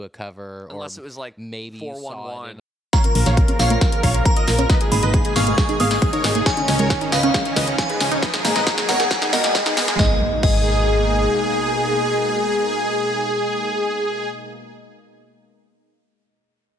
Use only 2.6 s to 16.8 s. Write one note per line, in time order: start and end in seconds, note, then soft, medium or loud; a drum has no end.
2.93 4.68 C#3 medium
2.93 4.68 F3 medium
2.93 4.68 A#3 medium
2.93 4.68 F4 medium
2.93 2.97 F4 medium
2.93 3.01 C#5 medium
2.93 3.01 F5 medium
2.93 3.51 A#5 medium
2.93 kick loud
2.93 snare soft
2.93 closed hi-hat medium
2.93 riser medium
3.04 3.08 C#4 medium
3.04 3.13 A#4 medium
3.04 closed hi-hat medium
3.15 3.24 A#1 loud
3.15 3.24 A#3 medium
3.15 3.24 A#4 medium
3.15 open hi-hat loud
3.26 3.44 A#1 loud
3.26 3.35 F3 medium
3.26 3.35 C#5 medium
3.26 3.35 F5 medium
3.26 snare soft
3.26 closed hi-hat medium
3.37 3.41 F4 medium
3.37 3.46 A#4 medium
3.37 kick loud
3.37 closed hi-hat medium
3.48 3.52 C#4 medium
3.48 3.57 A#4 medium
3.48 closed hi-hat medium
3.59 3.77 A#1 loud
3.59 3.68 C#5 medium
3.59 3.68 F5 medium
3.59 4.17 F5 medium
3.59 snare soft
3.59 open hi-hat medium
3.70 3.76 A#3 loud
3.70 3.79 A#4 medium
3.70 closed hi-hat medium
3.81 3.91 F3 medium
3.81 3.90 A#4 medium
3.81 kick loud
3.81 snare soft
3.81 closed hi-hat medium
3.92 4.01 A#4 medium
3.92 closed hi-hat medium
4.03 4.22 A#1 medium
4.03 4.12 C#5 medium
4.03 4.12 F5 medium
4.03 kick medium
4.03 open hi-hat loud
4.14 4.23 A#4 medium
4.14 closed hi-hat medium
4.25 4.34 A#4 medium
4.25 4.83 A#5 medium
4.25 kick loud
4.25 closed hi-hat medium
4.36 4.45 A#4 medium
4.36 4.45 D#5 medium
4.36 closed hi-hat medium
4.48 4.66 A#1 medium
4.48 4.57 F4 medium
4.48 4.56 A#4 medium
4.48 snare medium
4.48 open hi-hat medium
4.59 4.65 C#4 loud
4.59 4.67 A#4 medium
4.59 closed hi-hat medium
4.70 6.44 B2 medium
4.70 6.44 G#3 medium
4.70 6.44 A#3 medium
4.70 9.95 D#4 medium
4.70 4.78 B4 medium
4.70 4.78 D#5 loud
4.70 kick loud
4.70 snare medium
4.70 closed hi-hat medium
4.81 4.89 G#4 medium
4.81 closed hi-hat medium
4.92 5.01 G#1 loud
4.92 4.98 A#3 medium
4.92 5.00 G#4 medium
4.92 5.34 B5 medium
4.92 open hi-hat loud
5.03 5.21 G#1 loud
5.03 5.06 G#3 medium
5.03 5.11 B4 medium
5.03 5.11 D#5 loud
5.03 closed hi-hat medium
5.14 5.23 D#4 medium
5.14 5.22 G#4 medium
5.14 kick loud
5.14 closed hi-hat medium
5.25 5.33 G#4 medium
5.25 closed hi-hat medium
5.36 5.54 G#1 loud
5.36 5.45 B3 medium
5.36 5.44 G#4 medium
5.36 5.44 F5 medium
5.36 5.78 C#6 medium
5.36 snare medium
5.36 open hi-hat medium
5.47 5.50 A#3 medium
5.47 5.55 G#4 medium
5.47 closed hi-hat medium
5.58 5.62 G#3 medium
5.58 5.66 G#4 medium
5.58 kick loud
5.58 snare medium
5.58 closed hi-hat medium
5.69 5.78 D#4 medium
5.69 5.77 G#4 medium
5.69 closed hi-hat medium
5.80 5.98 G#1 loud
5.80 5.86 B3 medium
5.80 5.88 G#4 medium
5.80 5.88 F5 loud
5.80 6.37 D#6 medium
5.80 open hi-hat loud
5.91 5.95 A#3 medium
5.91 5.99 G#4 medium
5.91 snare medium
5.91 closed hi-hat medium
6.02 6.08 G#3 medium
6.02 6.10 G#4 medium
6.02 kick loud
6.02 closed hi-hat medium
6.13 6.22 D#4 loud
6.13 6.21 A#4 medium
6.13 6.21 C#5 medium
6.13 closed hi-hat medium
6.24 6.42 G#1 medium
6.24 6.33 B3 medium
6.24 6.32 G#4 medium
6.24 snare medium
6.24 open hi-hat medium
6.35 6.39 A#3 medium
6.35 6.43 G#4 medium
6.35 closed hi-hat medium
6.46 9.96 G#2 medium
6.46 8.21 D#3 medium
6.46 8.21 C#4 medium
6.46 6.50 G#4 medium
6.46 6.54 A#4 medium
6.46 6.54 C#5 loud
6.46 7.03 G#5 loud
6.46 kick loud
6.46 snare medium
6.46 closed hi-hat medium
6.57 6.66 C#4 medium
6.57 6.61 D#4 medium
6.57 closed hi-hat medium
6.68 6.77 C#2 loud
6.68 6.77 C#4 medium
6.68 snare medium
6.68 open hi-hat loud
6.79 6.97 C#2 loud
6.79 6.88 G#3 medium
6.79 6.88 A#4 medium
6.79 6.88 C#5 medium
6.79 closed hi-hat medium
6.90 6.99 C#4 medium
6.90 6.94 G#4 medium
6.90 kick loud
6.90 snare medium
6.90 closed hi-hat medium
7.01 7.10 C#4 medium
7.01 7.05 D#4 medium
7.01 closed hi-hat medium
7.12 7.30 C#2 loud
7.12 7.21 B4 medium
7.12 7.21 D#5 medium
7.12 7.70 F5 medium
7.12 snare medium
7.12 open hi-hat loud
7.23 7.29 C#4 loud
7.23 7.32 C#4 medium
7.23 closed hi-hat medium
7.34 7.44 G#3 medium
7.34 7.43 C#4 medium
7.34 kick loud
7.34 snare medium
7.34 closed hi-hat medium
7.45 7.54 C#4 medium
7.45 closed hi-hat medium
7.56 7.75 C#2 medium
7.56 7.65 B4 medium
7.56 7.65 D#5 loud
7.56 kick medium
7.56 snare medium
7.56 open hi-hat loud
7.67 7.76 C#4 medium
7.67 closed hi-hat medium
7.78 7.87 C#4 medium
7.78 8.36 G#5 medium
7.78 kick loud
7.78 snare medium
7.78 closed hi-hat medium
7.89 7.98 G#4 medium
7.89 7.98 B4 medium
7.89 closed hi-hat medium
8.00 8.19 C#2 medium
8.00 8.09 C#4 medium
8.00 8.10 G#4 medium
8.00 snare medium
8.00 open hi-hat loud
8.11 8.20 C#4 medium
8.11 8.18 D#4 loud
8.11 closed hi-hat medium
8.22 9.97 B2 medium
8.22 9.97 A#3 medium
8.22 8.31 B4 medium
8.22 8.31 D#5 loud
8.22 kick loud
8.22 snare loud
8.22 closed hi-hat medium
8.34 8.42 G#4 medium
8.34 snare medium
8.34 closed hi-hat medium
8.45 8.54 G#1 loud
8.45 8.51 A#3 medium
8.45 8.53 G#4 medium
8.45 8.87 A#5 medium
8.45 snare medium
8.45 open hi-hat loud
8.56 8.74 G#1 loud
8.56 8.59 G#3 medium
8.56 8.64 B4 medium
8.56 8.64 D#5 loud
8.56 snare medium
8.56 closed hi-hat medium
8.67 8.76 D#4 medium
8.67 8.75 G#4 medium
8.67 kick loud
8.67 snare loud
8.67 closed hi-hat medium
8.78 8.86 G#4 medium
8.78 snare medium
8.78 closed hi-hat medium
8.89 9.07 G#1 loud
8.89 8.98 B3 medium
8.89 8.97 A#4 medium
8.89 8.97 C#5 medium
8.89 9.31 F#5 medium
8.89 snare loud
8.89 open hi-hat loud
9.00 9.03 A#3 medium
9.00 9.08 G#4 medium
9.00 snare medium
9.00 closed hi-hat medium
9.11 9.14 G#3 medium
9.11 9.19 G#4 medium
9.11 kick loud
9.11 snare loud
9.11 closed hi-hat medium
9.22 9.31 D#4 medium
9.22 9.30 G#4 medium
9.22 snare medium
9.22 closed hi-hat medium
9.33 9.51 G#1 loud
9.33 9.39 B3 medium
9.33 9.41 F#4 medium
9.33 9.41 A#4 medium
9.33 9.90 D#5 medium
9.33 snare loud
9.33 open hi-hat loud
9.44 9.48 A#3 medium
9.44 9.52 G#4 medium
9.44 snare loud
9.44 closed hi-hat medium
9.55 9.61 G#3 medium
9.55 9.63 G#4 medium
9.55 kick loud
9.55 snare loud
9.55 closed hi-hat medium
9.66 9.74 B3 medium
9.66 9.75 D#4 loud
9.66 9.74 G#4 loud
9.66 snare medium
9.66 closed hi-hat medium
9.77 9.95 G#1 medium
9.77 9.86 B3 medium
9.77 9.85 G#4 medium
9.77 snare loud
9.77 open hi-hat loud
9.88 9.92 A#3 medium
9.88 9.96 G#4 medium
9.88 snare loud
9.88 closed hi-hat medium
9.99 10.11 G#1 loud
9.99 14.28 B2 medium
9.99 10.11 G#3 loud
9.99 14.28 G#3 medium
9.99 14.28 A#3 medium
9.99 14.28 D#4 medium
9.99 10.11 G#4 medium
9.99 10.11 D#5 medium
9.99 kick loud
9.99 snare medium
9.99 impact medium
10.43 11.27 G#1 loud
10.43 10.55 G#3 medium
10.43 14.28 G#4 loud
10.43 14.98 D#5 medium
10.43 kick loud
10.43 crash medium